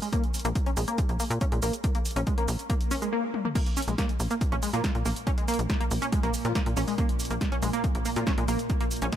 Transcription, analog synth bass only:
0.45 A#1
0.77 A#1
1.09 A#1
1.30 A#2
1.52 A#2
1.62 A#1
2.16 A#1
2.48 A#1
3.88 A#1
4.20 A#1
4.52 A#1
4.74 A#2
4.95 A#2
5.06 A#1
5.59 A#1
5.91 A#1
6.23 A#1
6.45 A#2
6.66 A#2
6.77 A#1
7.31 A#1
7.63 A#1
7.95 A#1
8.16 A#2
8.38 A#2
8.48 A#1
9.02 A#1

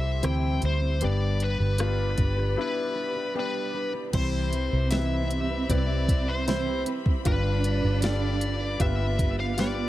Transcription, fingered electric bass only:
Already playing: C2
0.23 D2
0.63 D2
1.02 G1
1.60 G1
2.18 G1
4.13 C2
4.73 C2
5.69 C2
7.25 G1
7.84 G1
8.80 G1

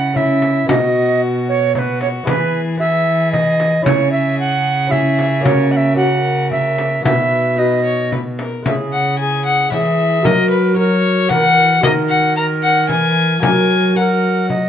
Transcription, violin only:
Already playing: E4
0.16 E4
0.69 F#4
1.75 F#4
2.27 G#4
2.80 G#4
3.86 G#4
4.92 G#4
5.45 A#4
5.97 A#4
7.05 B4
7.59 B4
7.85 C#5
8.12 B4
8.39 A#4
8.65 E5
8.92 F#5
9.19 G#5
9.46 F#5
9.72 E5
10.26 D#5
10.51 B4
10.77 C#5
11.29 F#5
11.83 D#5
12.09 F#5
12.37 A#5
12.63 F#5
12.90 G#5
13.42 G#5
13.96 F#5

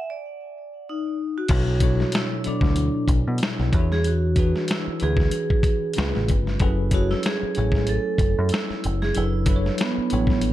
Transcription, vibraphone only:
0.10 D5
0.89 D#4
1.38 F#4
2.16 E4
2.48 D4
3.44 E4
3.92 G#4
4.07 F#4
4.71 E4
5.03 G#4
6.95 F#4
7.11 E4
7.26 G#4
7.89 A4
8.53 E4
9.02 G#4
9.17 E4
9.81 B3

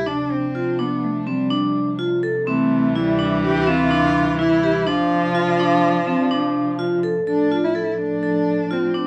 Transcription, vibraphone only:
0.06 D4
0.55 F4
0.79 D4
1.27 C4
1.50 D4
1.99 F4
2.23 A4
2.47 C4
2.96 E4
3.19 D4
3.67 C4
3.91 D4
4.39 E4
4.63 G4
4.87 D4
5.35 F4
5.60 D4
6.07 C4
6.31 D4
6.79 F4
7.03 A4
7.27 A4
7.52 F4
7.75 A4
8.23 A4
8.71 F4
8.94 D4

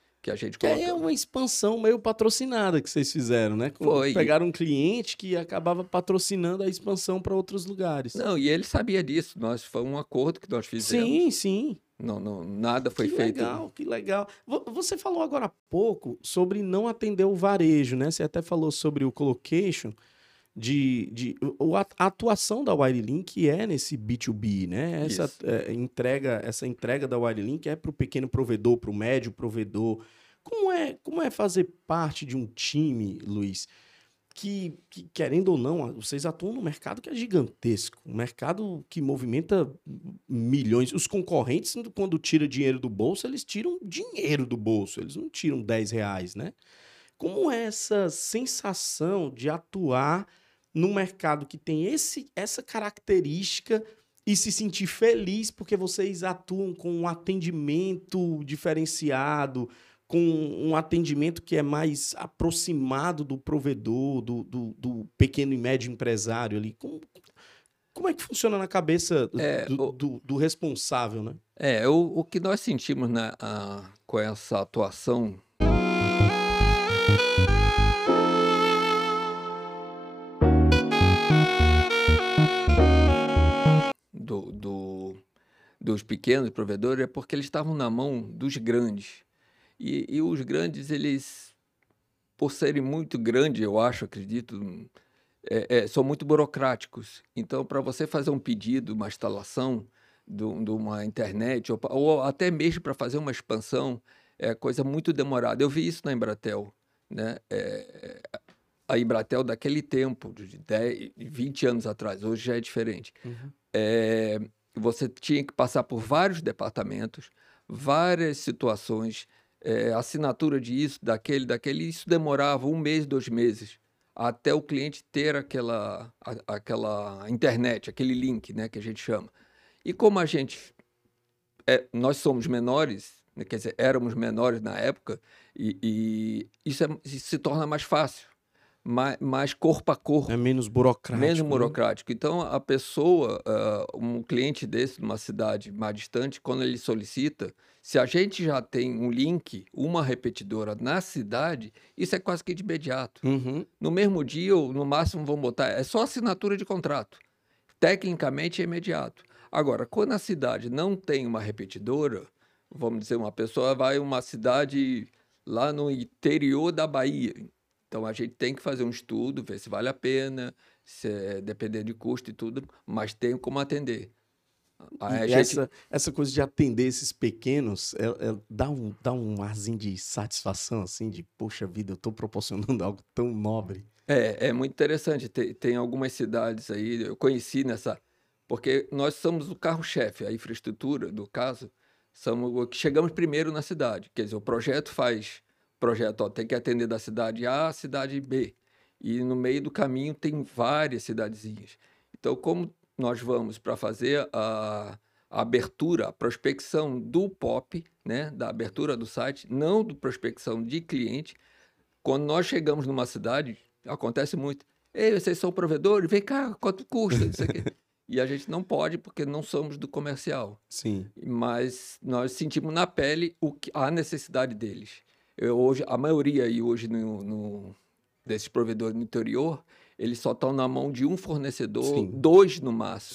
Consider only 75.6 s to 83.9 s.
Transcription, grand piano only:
Already playing: F#3 B3 D#4 G#4
78.06 F3 C4 D#4 G#4
78.15 A4
80.41 D#3 A#3 C#4 F#4
82.77 D#3 A#3 C#4 F#4

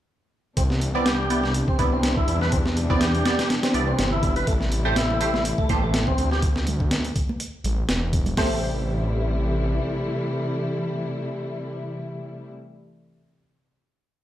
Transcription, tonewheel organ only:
0.57 C4
0.95 C4
1.06 G4
1.68 C4
1.93 C4
2.17 E4
2.42 B4
2.53 C4
2.90 C4
3.01 G4
3.63 C4
3.88 C4
4.12 E4
4.36 B4
4.47 A3
4.85 A3
4.96 E4
5.58 A3
5.83 A3
6.07 C4
6.32 G4
8.38 A3

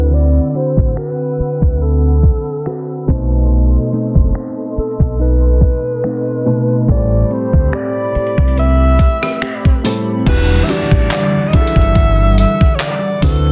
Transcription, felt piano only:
Already playing: D3 C4 E4 F#4 A4
3.08 B2 A3 D#4 C5
6.45 B2 A3 D#4 B4
6.88 A2 G3 C4 A#4
6.96 C5
9.84 A2 G3 C4 A4
10.26 E3 D4 F#4 G4
10.68 E3 D4 F#4 G4
11.53 E3 D4 F#4 G#4
11.61 A4
13.22 D3 C4 E4 F#4 B4

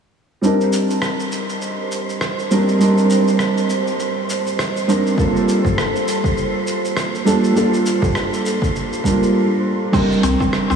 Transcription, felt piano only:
0.41 G3 C4 D4 D#4 A#4
2.51 G3 C4 D4 D#4 A#4
2.79 G3 C4 D4 D#4
2.83 A#4
4.88 G3 C4 D4 D#4 A#4
5.16 G3 A#3 D4 F4 A4
7.25 G3 A#3 D4 F4 A4
7.53 G3 A#3 D4 F4 A4
9.03 G3 A#3 D4 F4 A#4
9.92 G3 C4 D4 D#4 A#4

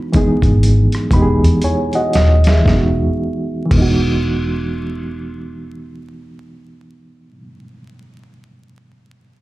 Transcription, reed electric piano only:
Already playing: E3 G#3 B3 D4 D#4 F#4 B4
0.12 E3 G#3 B3 D#4
0.17 G#4
1.12 E3 G#3 B3 D#4 B5
1.16 G4
1.22 G#4
1.64 E4 C#5 G#5
1.95 F#4 D#5 F#5
2.15 D#5
2.48 G#4 E5
2.59 E3
2.64 G#3
2.68 B3 D#4
2.76 F#4
3.65 E3 G#3
3.74 B3
3.78 D#4
3.82 F#4

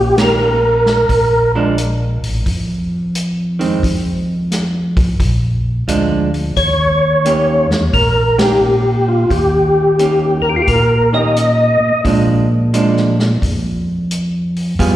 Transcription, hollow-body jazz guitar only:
Already playing: A#3 C#4 G4
0.18 D#3 A#3 C#4 G4
1.55 F3 G#3 D4
3.59 D#3 G#3 C4
5.88 F3 G#3 D4
7.25 D#3 A#3 C#4 G4
8.38 D#3 A#3 C#4 G4
9.99 D#3 A#3 C#4 G4
11.13 D#3 A#3 C#4 G4
12.04 F3 G#3 D4
12.74 F3 G#3 D4
14.79 G3 B3 F4 G#4

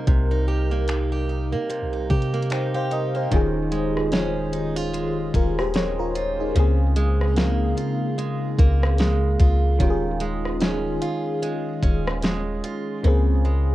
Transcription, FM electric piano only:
Already playing: C3 G3 D#4 A#4
2.52 C5 G5
2.75 C5 F5
2.92 A#4 D#5
3.16 G4 C5
3.31 D#3 C#4 F4
3.35 G#4
5.36 F4 A#4
5.59 G4 C5
5.76 G#4 C#5
5.99 F4 A#4
6.40 D#4 G#4
6.55 C#3 A#3 C4
6.59 G#4
9.79 D#3 C#4 F4
9.83 G4
9.90 G#4
13.03 C#3 A#3 C4
13.08 G#4

